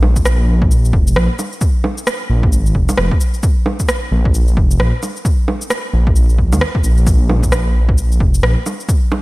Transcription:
0.00 0.47 A#1 medium
0.00 low bongo medium
0.16 kick medium
0.16 shaker medium
0.25 cross-stick loud
0.25 shaker medium
0.48 0.92 A#1 loud
0.62 kick loud
0.71 shaker medium
0.85 shaker soft
0.93 1.14 F1 medium
0.93 kick loud
1.07 shaker medium
1.16 1.29 A#1 loud
1.16 cross-stick loud
1.39 low bongo soft
1.39 shaker medium
1.53 shaker soft
1.61 kick loud
1.61 shaker medium
1.84 low bongo medium
1.98 shaker medium
2.07 cross-stick loud
2.07 shaker medium
2.30 2.53 A#1 medium
2.43 kick loud
2.52 2.73 G#1 medium
2.52 shaker medium
2.66 shaker soft
2.75 2.88 F1 medium
2.75 kick medium
2.89 low bongo soft
2.89 shaker medium
2.98 3.11 F1 medium
2.98 cross-stick loud
3.11 kick loud
3.21 shaker soft
3.34 shaker soft
3.43 kick loud
3.43 shaker medium
3.66 low bongo medium
3.80 kick medium
3.80 shaker medium
3.89 cross-stick loud
3.89 shaker medium
4.12 4.56 A#1 medium
4.25 kick loud
4.34 shaker soft
4.48 shaker soft
4.57 4.78 F1 medium
4.57 kick loud
4.71 shaker soft
4.80 4.92 A#1 loud
4.80 cross-stick loud
5.03 low bongo soft
5.03 shaker medium
5.16 shaker soft
5.25 kick loud
5.25 shaker medium
5.48 low bongo medium
5.62 shaker medium
5.70 cross-stick loud
5.70 shaker medium
5.93 6.15 A#1 loud
6.07 kick loud
6.16 6.53 A#1 loud
6.16 shaker soft
6.29 shaker soft
6.38 kick medium
6.52 6.60 D#2 medium
6.52 low bongo medium
6.52 shaker soft
6.61 cross-stick loud
6.75 kick loud
6.83 7.73 A#1 loud
6.83 shaker medium
6.98 shaker soft
7.07 kick loud
7.07 shaker medium
7.29 low bongo medium
7.43 kick medium
7.43 shaker medium
7.52 cross-stick loud
7.52 shaker medium
7.75 8.19 A#1 loud
7.89 kick loud
7.98 shaker medium
8.12 shaker soft
8.20 8.42 F1 medium
8.20 kick medium
8.34 shaker medium
8.43 8.56 A#1 loud
8.43 cross-stick loud
8.66 low bongo soft
8.66 shaker medium
8.80 shaker soft
8.89 kick loud
8.89 shaker medium
9.12 low bongo medium

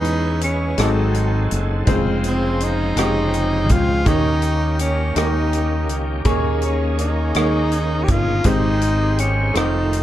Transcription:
0.00 0.74 E2 medium
0.00 0.74 E3 soft
0.00 0.78 E3 soft
0.00 0.68 G#3 medium
0.00 0.68 B3 medium
0.00 0.78 B3 soft
0.00 0.68 C#4 medium
0.00 0.78 C#4 soft
0.00 0.42 D#4 medium
0.00 0.68 G#4 medium
0.00 0.81 G#4 medium
0.00 0.69 B4 medium
0.05 closed hi-hat soft
0.41 0.83 C#4 medium
0.41 closed hi-hat medium
0.77 1.47 G#1 medium
0.77 1.83 G#2 soft
0.77 1.88 F#3 medium
0.77 1.78 G#3 medium
0.77 1.88 G#3 medium
0.77 0.84 A3 soft
0.77 1.87 C4 soft
0.77 1.78 D#4 soft
0.77 1.62 D#4 medium
0.77 1.78 F#4 soft
0.77 1.87 A4 soft
0.77 1.79 A4 medium
0.77 cross-stick medium
0.77 closed hi-hat medium
0.84 1.81 C4 soft
1.14 closed hi-hat soft
1.51 1.85 F#1 medium
1.51 closed hi-hat medium
1.86 2.93 F1 medium
1.86 4.02 C#3 medium
1.86 2.88 C#3 medium
1.86 4.02 F3 medium
1.86 2.87 G#3 medium
1.86 2.87 C4 medium
1.86 2.88 F4 medium
1.86 1.93 G4 soft
1.86 4.02 C5 medium
1.86 2.88 C5 medium
1.86 kick medium
1.86 closed hi-hat medium
1.93 4.05 G#3 medium
2.24 2.65 C4 medium
2.24 closed hi-hat soft
2.61 3.74 D#4 medium
2.61 closed hi-hat medium
2.96 3.70 F1 medium
2.96 3.97 G#3 medium
2.96 3.97 C4 soft
2.96 3.97 C#4 soft
2.96 3.97 F4 soft
2.96 3.98 G4 medium
2.96 cross-stick medium
2.96 closed hi-hat medium
3.34 closed hi-hat soft
3.69 4.03 C#2 medium
3.69 4.09 F4 medium
3.69 kick medium
3.69 closed hi-hat medium
4.05 5.12 D#2 medium
4.05 5.12 D#3 medium
4.05 6.22 D#3 soft
4.05 5.06 A#3 medium
4.05 6.22 A#3 soft
4.05 5.06 C#4 medium
4.05 6.22 C#4 soft
4.05 5.07 D#4 medium
4.05 4.80 D#4 medium
4.05 4.13 F#4 soft
4.05 5.07 G4 medium
4.05 5.07 C#5 medium
4.05 kick medium
4.05 closed hi-hat medium
4.14 6.26 G4 medium
4.42 closed hi-hat soft
4.79 5.18 C#4 medium
4.79 closed hi-hat medium
5.16 5.89 D#2 medium
5.16 6.16 A#3 medium
5.16 6.17 C#4 soft
5.16 5.99 D#4 medium
5.16 6.17 D#4 soft
5.16 6.17 G4 soft
5.16 6.17 D#5 medium
5.16 cross-stick medium
5.16 closed hi-hat medium
5.53 closed hi-hat soft
5.89 6.23 C#2 medium
5.89 closed hi-hat medium
6.25 7.31 D#2 medium
6.25 7.32 D#3 medium
6.25 8.42 D#3 medium
6.25 7.26 A#3 medium
6.25 8.43 A#3 soft
6.25 7.26 C#4 medium
6.25 8.43 C#4 medium
6.25 7.26 D#4 medium
6.25 7.27 G#4 medium
6.25 8.42 G#4 medium
6.25 7.27 C#5 medium
6.25 kick medium
6.25 closed hi-hat medium
6.62 6.98 C#4 medium
6.62 closed hi-hat soft
6.99 8.05 D#4 medium
6.99 closed hi-hat medium
7.35 8.05 D#2 medium
7.35 8.36 A#3 soft
7.35 8.36 C#4 soft
7.35 8.36 D#4 soft
7.35 8.36 G#4 soft
7.35 8.36 C#5 medium
7.35 cross-stick medium
7.35 closed hi-hat medium
7.72 closed hi-hat soft
8.04 8.12 G4 medium
8.08 8.42 G1 medium
8.08 8.48 F4 medium
8.08 kick medium
8.08 closed hi-hat medium
8.44 9.51 G#1 medium
8.44 9.51 G#2 medium
8.44 9.55 D#3 soft
8.44 9.55 G#3 soft
8.44 9.46 G#3 medium
8.44 9.46 C4 medium
8.44 9.46 D#4 medium
8.44 9.21 D#4 medium
8.44 8.52 F#4 soft
8.44 9.46 G4 medium
8.44 9.55 C5 soft
8.44 9.46 C5 medium
8.44 kick medium
8.44 closed hi-hat medium
8.51 9.58 G4 medium
8.82 closed hi-hat soft
9.19 9.56 C#4 medium
9.19 closed hi-hat medium
9.53 10.03 F1 medium
9.53 10.03 D#3 soft
9.53 10.03 A3 soft
9.53 10.03 C4 soft
9.53 10.03 D#4 soft
9.53 10.03 D#4 medium
9.53 9.62 E4 soft
9.53 10.03 F4 soft
9.53 10.03 C5 medium
9.53 cross-stick medium
9.53 closed hi-hat medium
9.63 10.03 F4 medium
9.93 closed hi-hat soft

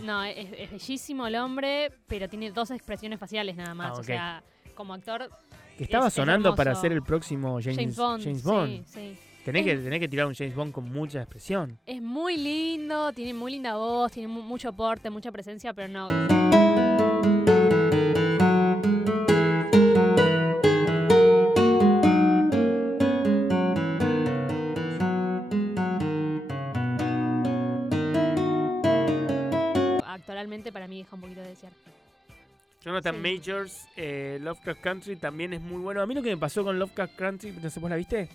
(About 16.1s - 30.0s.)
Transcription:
16.10 16.29 E3 medium
16.10 16.28 C#4 medium
16.29 16.51 F#3 medium
16.29 16.53 D#4 medium
16.52 16.75 G#3 medium
16.52 17.44 E4 loud
16.77 16.99 B3 medium
16.99 17.23 A3 medium
17.23 17.47 G#3 medium
17.47 17.70 F#3 medium
17.47 19.01 A4 loud
17.71 17.91 E3 medium
17.92 18.14 D#3 medium
18.15 18.37 E3 medium
18.40 18.71 F#3 medium
18.83 19.05 G#3 medium
19.06 19.27 A3 medium
19.28 19.60 E3 medium
19.28 19.71 G#4 loud
19.73 19.94 G#3 medium
19.73 20.16 A#4 loud
19.95 20.16 F#3 medium
20.17 20.51 E3 medium
20.17 20.61 B4 loud
20.63 20.85 D#3 medium
20.63 21.07 G#4 loud
20.87 21.08 E3 medium
21.10 21.43 F#3 medium
21.10 21.54 A#4 loud
21.56 21.79 A#3 medium
21.56 22.01 F#4 medium
21.80 22.02 G#3 medium
22.03 22.39 F#3 medium
22.03 22.49 D#4 medium
22.52 22.88 A#3 medium
22.52 22.99 C#4 medium
23.00 23.24 B3 medium
23.00 23.97 C#4 medium
23.25 23.49 G#3 soft
23.50 23.74 F#3 medium
23.76 24.00 E3 medium
24.00 24.25 D#3 medium
24.00 25.96 B3 medium
24.26 24.50 C#3 medium
24.49 24.74 D#3 soft
24.76 25.00 E3 soft
25.00 25.36 F#3 medium
25.51 25.75 G#3 soft
25.77 26.00 F#3 soft
26.00 26.36 D#3 medium
26.49 26.73 C#3 soft
26.75 26.97 B2 soft
26.99 27.74 B2 soft
26.99 28.81 B3 soft
26.99 27.44 D#4 medium
27.45 27.90 C#4 medium
27.91 28.66 D#3 soft
27.91 28.15 D#4 medium
28.14 28.36 E4 medium
28.37 28.82 F#4 medium
28.84 29.58 C#3 soft
28.84 30.00 A#3 soft
28.84 29.07 E4 medium
29.08 29.28 D#4 medium
29.29 29.53 C#4 medium
29.52 29.74 E4 medium
29.75 29.98 C#4 soft
29.75 29.99 F#4 medium

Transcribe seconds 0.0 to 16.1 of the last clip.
No, es, es bellísimo el hombre, pero tiene dos expresiones faciales nada más. Ah. O sea, como actor, Que estaba es- es sonando para ser el próximo James, James, Bond. James Bond. Sí, sí. Tenés, que, tenés que tirar un James Bond con mucha expresión. Es muy lindo, tiene muy linda voz, tiene mu- mucho porte, mucha presencia, pero no,